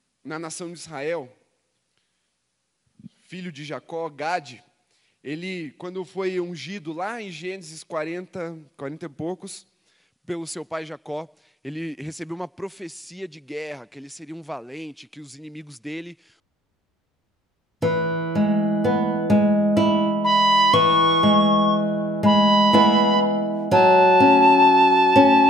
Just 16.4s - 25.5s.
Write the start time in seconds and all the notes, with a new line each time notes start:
17.82 E3
18.35 G#3
18.84 B3
19.30 G#3
19.77 E4
20.24 B5
20.73 E3 C#6
21.23 G#3
22.23 G#3 B5
22.73 G#3 B3 E4
23.71 F#3 A5
24.20 C#4
25.16 C#4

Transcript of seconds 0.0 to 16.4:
na nação de Israel, filho de Jacó, Gade. Ele, quando foi ungido lá em Gênesis 40, 40 e poucos, pelo seu pai Jacó, ele recebeu uma profecia de guerra, que ele seria um valente, que os inimigos dele